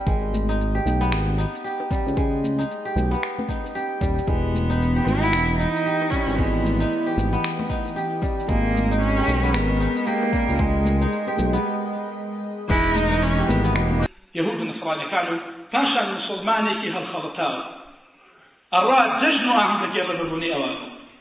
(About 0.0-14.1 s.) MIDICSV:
0, 0, Header, 1, 7, 480
1, 0, Start_track
1, 0, Key_signature, 5, "minor"
1, 0, Tempo, 526316
1, 63, Time_signature, 4, 2, 24, 8
1, 12824, End_track
2, 0, Start_track
2, 0, Title_t, "Kora"
2, 0, Program_c, 0, 46
2, 0, Note_on_c, 0, 55, 67
2, 0, Note_on_c, 0, 59, 87
2, 0, Note_on_c, 0, 63, 69
2, 0, Note_on_c, 0, 67, 78
2, 59, Note_on_c, 0, 56, 71
2, 109, Note_off_c, 0, 55, 0
2, 113, Note_off_c, 0, 67, 0
2, 442, Note_off_c, 0, 63, 0
2, 446, Note_on_c, 0, 63, 79
2, 682, Note_on_c, 0, 67, 74
2, 708, Note_off_c, 0, 59, 0
2, 920, Note_on_c, 0, 59, 98
2, 1255, Note_off_c, 0, 63, 0
2, 1259, Note_on_c, 0, 63, 75
2, 1495, Note_off_c, 0, 67, 0
2, 1499, Note_on_c, 0, 67, 77
2, 1741, Note_on_c, 0, 55, 72
2, 1968, Note_off_c, 0, 56, 0
2, 1979, Note_on_c, 0, 56, 76
2, 2034, Note_off_c, 0, 67, 0
2, 2355, Note_off_c, 0, 63, 0
2, 2358, Note_on_c, 0, 63, 76
2, 2602, Note_on_c, 0, 67, 68
2, 2620, Note_off_c, 0, 59, 0
2, 2838, Note_on_c, 0, 59, 90
2, 3175, Note_off_c, 0, 63, 0
2, 3179, Note_on_c, 0, 63, 70
2, 3417, Note_off_c, 0, 67, 0
2, 3421, Note_on_c, 0, 67, 78
2, 3646, Note_off_c, 0, 55, 0
2, 3657, Note_on_c, 0, 55, 67
2, 3887, Note_off_c, 0, 56, 0
2, 3898, Note_on_c, 0, 56, 72
2, 3949, Note_off_c, 0, 55, 0
2, 3953, Note_off_c, 0, 67, 0
2, 4280, Note_off_c, 0, 63, 0
2, 4283, Note_on_c, 0, 63, 77
2, 4525, Note_on_c, 0, 67, 70
2, 4538, Note_off_c, 0, 59, 0
2, 4761, Note_on_c, 0, 59, 91
2, 5095, Note_off_c, 0, 63, 0
2, 5099, Note_on_c, 0, 63, 75
2, 5341, Note_off_c, 0, 67, 0
2, 5344, Note_on_c, 0, 67, 80
2, 5584, Note_on_c, 0, 55, 71
2, 5811, Note_off_c, 0, 56, 0
2, 5822, Note_on_c, 0, 56, 73
2, 5877, Note_off_c, 0, 67, 0
2, 6200, Note_off_c, 0, 63, 0
2, 6203, Note_on_c, 0, 63, 78
2, 6442, Note_on_c, 0, 67, 74
2, 6461, Note_off_c, 0, 59, 0
2, 6683, Note_on_c, 0, 59, 96
2, 7015, Note_off_c, 0, 63, 0
2, 7018, Note_on_c, 0, 63, 73
2, 7257, Note_off_c, 0, 67, 0
2, 7261, Note_on_c, 0, 67, 83
2, 7488, Note_off_c, 0, 55, 0
2, 7499, Note_on_c, 0, 55, 70
2, 7728, Note_off_c, 0, 56, 0
2, 7739, Note_on_c, 0, 56, 80
2, 7789, Note_off_c, 0, 55, 0
2, 7794, Note_off_c, 0, 67, 0
2, 8125, Note_off_c, 0, 63, 0
2, 8128, Note_on_c, 0, 63, 82
2, 8363, Note_on_c, 0, 67, 73
2, 8382, Note_off_c, 0, 59, 0
2, 8603, Note_on_c, 0, 59, 102
2, 8936, Note_off_c, 0, 63, 0
2, 8940, Note_on_c, 0, 63, 78
2, 9176, Note_off_c, 0, 67, 0
2, 9180, Note_on_c, 0, 67, 78
2, 9422, Note_on_c, 0, 55, 72
2, 9646, Note_off_c, 0, 56, 0
2, 9657, Note_on_c, 0, 56, 79
2, 9712, Note_off_c, 0, 67, 0
2, 10041, Note_off_c, 0, 63, 0
2, 10045, Note_on_c, 0, 63, 76
2, 10285, Note_on_c, 0, 67, 71
2, 10303, Note_off_c, 0, 59, 0
2, 10517, Note_on_c, 0, 59, 98
2, 11524, Note_off_c, 0, 63, 0
2, 11556, Note_off_c, 0, 55, 0
2, 11572, Note_off_c, 0, 56, 0
2, 11573, Note_off_c, 0, 67, 0
2, 11582, Note_on_c, 0, 56, 77
2, 11963, Note_on_c, 0, 63, 83
2, 12203, Note_on_c, 0, 67, 78
2, 12217, Note_off_c, 0, 59, 0
2, 12442, Note_on_c, 0, 59, 99
2, 12779, Note_off_c, 0, 63, 0
2, 12783, Note_on_c, 0, 63, 73
2, 12824, Note_off_c, 0, 56, 0
2, 12824, Note_off_c, 0, 59, 0
2, 12824, Note_off_c, 0, 63, 0
2, 12824, Note_off_c, 0, 67, 0
2, 12824, End_track
3, 0, Start_track
3, 0, Title_t, "Cello"
3, 0, Program_c, 1, 42
3, 3898, Note_on_c, 1, 59, 88
3, 4610, Note_on_c, 1, 64, 106
3, 4623, Note_off_c, 1, 59, 0
3, 5082, Note_off_c, 1, 64, 0
3, 5087, Note_on_c, 1, 63, 105
3, 5565, Note_on_c, 1, 61, 88
3, 5579, Note_off_c, 1, 63, 0
3, 5807, Note_on_c, 1, 59, 81
3, 5820, Note_off_c, 1, 61, 0
3, 6535, Note_off_c, 1, 59, 0
3, 7736, Note_on_c, 1, 58, 97
3, 8186, Note_off_c, 1, 58, 0
3, 8223, Note_on_c, 1, 61, 102
3, 8649, Note_off_c, 1, 61, 0
3, 8649, Note_on_c, 1, 61, 70
3, 8692, Note_on_c, 1, 59, 100
3, 8705, Note_off_c, 1, 61, 0
3, 9179, Note_on_c, 1, 58, 99
3, 9193, Note_off_c, 1, 59, 0
3, 9665, Note_on_c, 1, 56, 85
3, 9679, Note_off_c, 1, 58, 0
3, 10624, Note_off_c, 1, 56, 0
3, 11581, Note_on_c, 1, 64, 102
3, 11817, Note_on_c, 1, 63, 107
3, 11831, Note_off_c, 1, 64, 0
3, 12061, Note_on_c, 1, 61, 97
3, 12074, Note_off_c, 1, 63, 0
3, 12293, Note_off_c, 1, 61, 0
3, 12298, Note_on_c, 1, 59, 101
3, 12407, Note_off_c, 1, 59, 0
3, 12539, Note_on_c, 1, 58, 101
3, 12824, Note_off_c, 1, 58, 0
3, 12824, End_track
4, 0, Start_track
4, 0, Title_t, "Analog synth pad"
4, 0, Program_c, 2, 89
4, 3897, Note_on_c, 2, 52, 85
4, 4344, Note_on_c, 2, 75, 69
4, 7735, Note_on_c, 2, 56, 82
4, 7740, Note_off_c, 2, 52, 0
4, 7856, Note_on_c, 2, 70, 90
4, 11579, Note_off_c, 2, 56, 0
4, 11582, Note_off_c, 2, 70, 0
4, 11584, Note_on_c, 2, 52, 83
4, 12824, Note_off_c, 2, 52, 0
4, 12824, Note_off_c, 2, 75, 0
4, 12824, End_track
5, 0, Start_track
5, 0, Title_t, "Clean electric guitar"
5, 0, Program_c, 3, 27
5, 11562, Note_on_c, 3, 52, 90
5, 11572, Note_on_c, 3, 56, 82
5, 11579, Note_on_c, 3, 59, 86
5, 11589, Note_on_c, 3, 63, 87
5, 12749, Note_off_c, 3, 52, 0
5, 12754, Note_off_c, 3, 56, 0
5, 12758, Note_off_c, 3, 59, 0
5, 12763, Note_off_c, 3, 63, 0
5, 12764, Note_on_c, 3, 52, 71
5, 12773, Note_on_c, 3, 56, 63
5, 12783, Note_on_c, 3, 47, 62
5, 12790, Note_on_c, 3, 63, 63
5, 12824, Note_off_c, 3, 47, 0
5, 12824, Note_off_c, 3, 52, 0
5, 12824, Note_off_c, 3, 56, 0
5, 12824, Note_off_c, 3, 63, 0
5, 12824, End_track
6, 0, Start_track
6, 0, Title_t, "Analog synth bass"
6, 0, Program_c, 4, 38
6, 59, Note_on_c, 4, 32, 91
6, 729, Note_off_c, 4, 32, 0
6, 780, Note_on_c, 4, 35, 95
6, 1018, Note_on_c, 4, 32, 103
6, 1032, Note_off_c, 4, 35, 0
6, 1327, Note_off_c, 4, 32, 0
6, 1883, Note_on_c, 4, 37, 94
6, 2410, Note_off_c, 4, 37, 0
6, 2697, Note_on_c, 4, 35, 100
6, 2875, Note_off_c, 4, 35, 0
6, 3657, Note_on_c, 4, 27, 75
6, 3835, Note_off_c, 4, 27, 0
6, 3899, Note_on_c, 4, 28, 95
6, 4569, Note_off_c, 4, 28, 0
6, 4618, Note_on_c, 4, 32, 97
6, 4857, Note_on_c, 4, 28, 100
6, 4871, Note_off_c, 4, 32, 0
6, 5166, Note_off_c, 4, 28, 0
6, 5723, Note_on_c, 4, 32, 92
6, 6249, Note_off_c, 4, 32, 0
6, 6540, Note_on_c, 4, 32, 89
6, 6716, Note_off_c, 4, 32, 0
6, 7740, Note_on_c, 4, 32, 97
6, 8409, Note_off_c, 4, 32, 0
6, 8461, Note_on_c, 4, 35, 103
6, 8702, Note_on_c, 4, 32, 104
6, 8715, Note_off_c, 4, 35, 0
6, 9008, Note_off_c, 4, 32, 0
6, 9563, Note_on_c, 4, 37, 96
6, 10090, Note_off_c, 4, 37, 0
6, 10383, Note_on_c, 4, 35, 97
6, 10558, Note_off_c, 4, 35, 0
6, 11577, Note_on_c, 4, 28, 97
6, 12248, Note_off_c, 4, 28, 0
6, 12300, Note_on_c, 4, 32, 101
6, 12542, Note_on_c, 4, 28, 105
6, 12556, Note_off_c, 4, 32, 0
6, 12824, Note_off_c, 4, 28, 0
6, 12824, End_track
7, 0, Start_track
7, 0, Title_t, "Drums"
7, 60, Note_on_c, 9, 36, 127
7, 65, Note_on_c, 9, 60, 57
7, 77, Note_on_c, 9, 82, 36
7, 151, Note_off_c, 9, 36, 0
7, 156, Note_off_c, 9, 60, 0
7, 168, Note_off_c, 9, 82, 0
7, 304, Note_on_c, 9, 64, 91
7, 314, Note_on_c, 9, 82, 75
7, 395, Note_off_c, 9, 64, 0
7, 405, Note_off_c, 9, 82, 0
7, 461, Note_on_c, 9, 82, 47
7, 552, Note_off_c, 9, 82, 0
7, 556, Note_on_c, 9, 82, 34
7, 647, Note_off_c, 9, 82, 0
7, 687, Note_on_c, 9, 60, 35
7, 778, Note_off_c, 9, 60, 0
7, 781, Note_on_c, 9, 64, 78
7, 794, Note_on_c, 9, 82, 74
7, 872, Note_off_c, 9, 64, 0
7, 886, Note_off_c, 9, 82, 0
7, 938, Note_on_c, 9, 82, 43
7, 1025, Note_on_c, 9, 26, 76
7, 1029, Note_off_c, 9, 82, 0
7, 1033, Note_on_c, 9, 82, 33
7, 1116, Note_off_c, 9, 26, 0
7, 1125, Note_off_c, 9, 82, 0
7, 1168, Note_on_c, 9, 63, 59
7, 1259, Note_off_c, 9, 63, 0
7, 1275, Note_on_c, 9, 82, 80
7, 1367, Note_off_c, 9, 82, 0
7, 1414, Note_on_c, 9, 82, 44
7, 1505, Note_off_c, 9, 82, 0
7, 1516, Note_on_c, 9, 82, 34
7, 1607, Note_off_c, 9, 82, 0
7, 1641, Note_on_c, 9, 60, 57
7, 1732, Note_off_c, 9, 60, 0
7, 1740, Note_on_c, 9, 36, 109
7, 1740, Note_on_c, 9, 63, 80
7, 1755, Note_on_c, 9, 82, 82
7, 1831, Note_off_c, 9, 36, 0
7, 1831, Note_off_c, 9, 63, 0
7, 1847, Note_off_c, 9, 82, 0
7, 1898, Note_on_c, 9, 82, 44
7, 1977, Note_on_c, 9, 60, 60
7, 1979, Note_on_c, 9, 36, 119
7, 1989, Note_off_c, 9, 82, 0
7, 1994, Note_on_c, 9, 82, 33
7, 2068, Note_off_c, 9, 60, 0
7, 2070, Note_off_c, 9, 36, 0
7, 2085, Note_off_c, 9, 82, 0
7, 2222, Note_on_c, 9, 64, 78
7, 2231, Note_on_c, 9, 82, 76
7, 2313, Note_off_c, 9, 64, 0
7, 2322, Note_off_c, 9, 82, 0
7, 2378, Note_on_c, 9, 82, 44
7, 2469, Note_off_c, 9, 82, 0
7, 2473, Note_on_c, 9, 82, 33
7, 2565, Note_off_c, 9, 82, 0
7, 2616, Note_on_c, 9, 60, 30
7, 2704, Note_on_c, 9, 64, 82
7, 2707, Note_off_c, 9, 60, 0
7, 2716, Note_on_c, 9, 82, 78
7, 2795, Note_off_c, 9, 64, 0
7, 2807, Note_off_c, 9, 82, 0
7, 2862, Note_on_c, 9, 82, 43
7, 2948, Note_on_c, 9, 26, 74
7, 2953, Note_off_c, 9, 82, 0
7, 2957, Note_on_c, 9, 82, 32
7, 3040, Note_off_c, 9, 26, 0
7, 3048, Note_off_c, 9, 82, 0
7, 3086, Note_on_c, 9, 63, 67
7, 3087, Note_on_c, 9, 64, 91
7, 3092, Note_on_c, 9, 60, 60
7, 3177, Note_off_c, 9, 63, 0
7, 3179, Note_off_c, 9, 64, 0
7, 3180, Note_on_c, 9, 36, 55
7, 3183, Note_off_c, 9, 60, 0
7, 3195, Note_on_c, 9, 82, 78
7, 3271, Note_off_c, 9, 36, 0
7, 3286, Note_off_c, 9, 82, 0
7, 3321, Note_on_c, 9, 60, 50
7, 3339, Note_on_c, 9, 82, 40
7, 3412, Note_off_c, 9, 60, 0
7, 3430, Note_off_c, 9, 82, 0
7, 3431, Note_on_c, 9, 63, 57
7, 3436, Note_on_c, 9, 82, 34
7, 3522, Note_off_c, 9, 63, 0
7, 3527, Note_off_c, 9, 82, 0
7, 3660, Note_on_c, 9, 36, 96
7, 3663, Note_on_c, 9, 63, 74
7, 3666, Note_on_c, 9, 60, 65
7, 3674, Note_on_c, 9, 82, 80
7, 3751, Note_off_c, 9, 36, 0
7, 3754, Note_off_c, 9, 63, 0
7, 3757, Note_off_c, 9, 60, 0
7, 3766, Note_off_c, 9, 82, 0
7, 3818, Note_on_c, 9, 82, 45
7, 3898, Note_on_c, 9, 60, 58
7, 3899, Note_on_c, 9, 36, 115
7, 3909, Note_off_c, 9, 82, 0
7, 3916, Note_on_c, 9, 82, 32
7, 3989, Note_off_c, 9, 60, 0
7, 3990, Note_off_c, 9, 36, 0
7, 4008, Note_off_c, 9, 82, 0
7, 4146, Note_on_c, 9, 64, 78
7, 4158, Note_on_c, 9, 82, 68
7, 4237, Note_off_c, 9, 64, 0
7, 4249, Note_off_c, 9, 82, 0
7, 4296, Note_on_c, 9, 82, 45
7, 4387, Note_off_c, 9, 82, 0
7, 4396, Note_on_c, 9, 82, 30
7, 4488, Note_off_c, 9, 82, 0
7, 4529, Note_on_c, 9, 60, 31
7, 4620, Note_off_c, 9, 60, 0
7, 4624, Note_on_c, 9, 64, 68
7, 4635, Note_on_c, 9, 82, 75
7, 4715, Note_off_c, 9, 64, 0
7, 4726, Note_off_c, 9, 82, 0
7, 4775, Note_on_c, 9, 82, 41
7, 4864, Note_on_c, 9, 26, 69
7, 4867, Note_off_c, 9, 82, 0
7, 4873, Note_on_c, 9, 82, 32
7, 4955, Note_off_c, 9, 26, 0
7, 4964, Note_off_c, 9, 82, 0
7, 5012, Note_on_c, 9, 63, 56
7, 5103, Note_off_c, 9, 63, 0
7, 5115, Note_on_c, 9, 82, 77
7, 5206, Note_off_c, 9, 82, 0
7, 5258, Note_on_c, 9, 82, 38
7, 5349, Note_off_c, 9, 82, 0
7, 5357, Note_on_c, 9, 82, 34
7, 5448, Note_off_c, 9, 82, 0
7, 5486, Note_on_c, 9, 60, 63
7, 5578, Note_off_c, 9, 60, 0
7, 5579, Note_on_c, 9, 36, 91
7, 5586, Note_on_c, 9, 63, 71
7, 5594, Note_on_c, 9, 82, 80
7, 5670, Note_off_c, 9, 36, 0
7, 5677, Note_off_c, 9, 63, 0
7, 5685, Note_off_c, 9, 82, 0
7, 5739, Note_on_c, 9, 82, 43
7, 5820, Note_on_c, 9, 36, 117
7, 5829, Note_on_c, 9, 60, 65
7, 5830, Note_off_c, 9, 82, 0
7, 5837, Note_on_c, 9, 82, 32
7, 5911, Note_off_c, 9, 36, 0
7, 5921, Note_off_c, 9, 60, 0
7, 5928, Note_off_c, 9, 82, 0
7, 6065, Note_on_c, 9, 64, 86
7, 6076, Note_on_c, 9, 82, 68
7, 6157, Note_off_c, 9, 64, 0
7, 6167, Note_off_c, 9, 82, 0
7, 6218, Note_on_c, 9, 82, 45
7, 6309, Note_off_c, 9, 82, 0
7, 6318, Note_on_c, 9, 82, 30
7, 6409, Note_off_c, 9, 82, 0
7, 6453, Note_on_c, 9, 60, 36
7, 6541, Note_on_c, 9, 64, 67
7, 6544, Note_off_c, 9, 60, 0
7, 6554, Note_on_c, 9, 82, 74
7, 6632, Note_off_c, 9, 64, 0
7, 6645, Note_off_c, 9, 82, 0
7, 6700, Note_on_c, 9, 82, 41
7, 6789, Note_on_c, 9, 26, 73
7, 6791, Note_off_c, 9, 82, 0
7, 6798, Note_on_c, 9, 82, 31
7, 6880, Note_off_c, 9, 26, 0
7, 6889, Note_off_c, 9, 82, 0
7, 6924, Note_on_c, 9, 60, 58
7, 6926, Note_on_c, 9, 64, 91
7, 6927, Note_on_c, 9, 63, 55
7, 7016, Note_off_c, 9, 60, 0
7, 7017, Note_off_c, 9, 64, 0
7, 7018, Note_off_c, 9, 63, 0
7, 7021, Note_on_c, 9, 36, 54
7, 7034, Note_on_c, 9, 82, 72
7, 7112, Note_off_c, 9, 36, 0
7, 7125, Note_off_c, 9, 82, 0
7, 7163, Note_on_c, 9, 60, 50
7, 7180, Note_on_c, 9, 82, 40
7, 7254, Note_off_c, 9, 60, 0
7, 7254, Note_on_c, 9, 63, 54
7, 7271, Note_off_c, 9, 82, 0
7, 7278, Note_on_c, 9, 82, 32
7, 7345, Note_off_c, 9, 63, 0
7, 7369, Note_off_c, 9, 82, 0
7, 7494, Note_on_c, 9, 60, 57
7, 7501, Note_on_c, 9, 36, 89
7, 7502, Note_on_c, 9, 63, 72
7, 7513, Note_on_c, 9, 82, 73
7, 7585, Note_off_c, 9, 60, 0
7, 7592, Note_off_c, 9, 36, 0
7, 7593, Note_off_c, 9, 63, 0
7, 7604, Note_off_c, 9, 82, 0
7, 7658, Note_on_c, 9, 82, 40
7, 7737, Note_on_c, 9, 60, 69
7, 7742, Note_on_c, 9, 36, 106
7, 7749, Note_off_c, 9, 82, 0
7, 7756, Note_on_c, 9, 82, 31
7, 7828, Note_off_c, 9, 60, 0
7, 7833, Note_off_c, 9, 36, 0
7, 7847, Note_off_c, 9, 82, 0
7, 7975, Note_on_c, 9, 64, 83
7, 7997, Note_on_c, 9, 82, 69
7, 8066, Note_off_c, 9, 64, 0
7, 8088, Note_off_c, 9, 82, 0
7, 8138, Note_on_c, 9, 82, 42
7, 8229, Note_off_c, 9, 82, 0
7, 8232, Note_on_c, 9, 82, 30
7, 8323, Note_off_c, 9, 82, 0
7, 8369, Note_on_c, 9, 60, 36
7, 8460, Note_off_c, 9, 60, 0
7, 8462, Note_on_c, 9, 64, 71
7, 8471, Note_on_c, 9, 82, 71
7, 8553, Note_off_c, 9, 64, 0
7, 8562, Note_off_c, 9, 82, 0
7, 8615, Note_on_c, 9, 82, 41
7, 8704, Note_on_c, 9, 26, 70
7, 8707, Note_off_c, 9, 82, 0
7, 8713, Note_on_c, 9, 82, 31
7, 8796, Note_off_c, 9, 26, 0
7, 8804, Note_off_c, 9, 82, 0
7, 8845, Note_on_c, 9, 63, 65
7, 8936, Note_off_c, 9, 63, 0
7, 8953, Note_on_c, 9, 82, 76
7, 9044, Note_off_c, 9, 82, 0
7, 9094, Note_on_c, 9, 82, 40
7, 9185, Note_off_c, 9, 82, 0
7, 9192, Note_on_c, 9, 82, 32
7, 9283, Note_off_c, 9, 82, 0
7, 9327, Note_on_c, 9, 60, 60
7, 9418, Note_off_c, 9, 60, 0
7, 9420, Note_on_c, 9, 36, 97
7, 9424, Note_on_c, 9, 63, 70
7, 9432, Note_on_c, 9, 82, 73
7, 9511, Note_off_c, 9, 36, 0
7, 9515, Note_off_c, 9, 63, 0
7, 9523, Note_off_c, 9, 82, 0
7, 9573, Note_on_c, 9, 82, 41
7, 9659, Note_on_c, 9, 60, 65
7, 9660, Note_on_c, 9, 36, 117
7, 9664, Note_off_c, 9, 82, 0
7, 9670, Note_on_c, 9, 82, 31
7, 9750, Note_off_c, 9, 60, 0
7, 9751, Note_off_c, 9, 36, 0
7, 9761, Note_off_c, 9, 82, 0
7, 9896, Note_on_c, 9, 64, 83
7, 9908, Note_on_c, 9, 82, 70
7, 9987, Note_off_c, 9, 64, 0
7, 9999, Note_off_c, 9, 82, 0
7, 10051, Note_on_c, 9, 82, 42
7, 10142, Note_off_c, 9, 82, 0
7, 10144, Note_on_c, 9, 82, 31
7, 10235, Note_off_c, 9, 82, 0
7, 10278, Note_on_c, 9, 63, 39
7, 10280, Note_on_c, 9, 60, 43
7, 10370, Note_off_c, 9, 63, 0
7, 10372, Note_off_c, 9, 60, 0
7, 10373, Note_on_c, 9, 64, 74
7, 10385, Note_on_c, 9, 82, 70
7, 10464, Note_off_c, 9, 64, 0
7, 10476, Note_off_c, 9, 82, 0
7, 10529, Note_on_c, 9, 82, 40
7, 10620, Note_off_c, 9, 82, 0
7, 11579, Note_on_c, 9, 36, 117
7, 11581, Note_on_c, 9, 46, 61
7, 11582, Note_on_c, 9, 60, 80
7, 11590, Note_on_c, 9, 82, 33
7, 11670, Note_off_c, 9, 36, 0
7, 11672, Note_off_c, 9, 46, 0
7, 11674, Note_off_c, 9, 60, 0
7, 11681, Note_off_c, 9, 82, 0
7, 11811, Note_on_c, 9, 64, 87
7, 11832, Note_on_c, 9, 82, 76
7, 11902, Note_off_c, 9, 64, 0
7, 11923, Note_off_c, 9, 82, 0
7, 11965, Note_on_c, 9, 46, 48
7, 11973, Note_on_c, 9, 82, 43
7, 12056, Note_off_c, 9, 46, 0
7, 12065, Note_off_c, 9, 82, 0
7, 12066, Note_on_c, 9, 46, 54
7, 12075, Note_on_c, 9, 82, 33
7, 12157, Note_off_c, 9, 46, 0
7, 12166, Note_off_c, 9, 82, 0
7, 12208, Note_on_c, 9, 60, 40
7, 12299, Note_off_c, 9, 60, 0
7, 12301, Note_on_c, 9, 64, 77
7, 12312, Note_on_c, 9, 82, 74
7, 12392, Note_off_c, 9, 64, 0
7, 12403, Note_off_c, 9, 82, 0
7, 12447, Note_on_c, 9, 46, 46
7, 12456, Note_on_c, 9, 82, 43
7, 12538, Note_off_c, 9, 46, 0
7, 12547, Note_off_c, 9, 82, 0
7, 12547, Note_on_c, 9, 26, 86
7, 12547, Note_on_c, 9, 46, 59
7, 12555, Note_on_c, 9, 82, 35
7, 12638, Note_off_c, 9, 26, 0
7, 12638, Note_off_c, 9, 46, 0
7, 12647, Note_off_c, 9, 82, 0
7, 12689, Note_on_c, 9, 63, 76
7, 12780, Note_off_c, 9, 63, 0
7, 12796, Note_on_c, 9, 82, 81
7, 12824, Note_off_c, 9, 82, 0
7, 12824, End_track
0, 0, End_of_file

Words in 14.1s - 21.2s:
يهود نصراني قالوا پاشان مسلمانێکی هەڵخەڵتاوە ئەڕوا جەژن و ئاهەنگ دەگێڕە بەبوونی ئەوان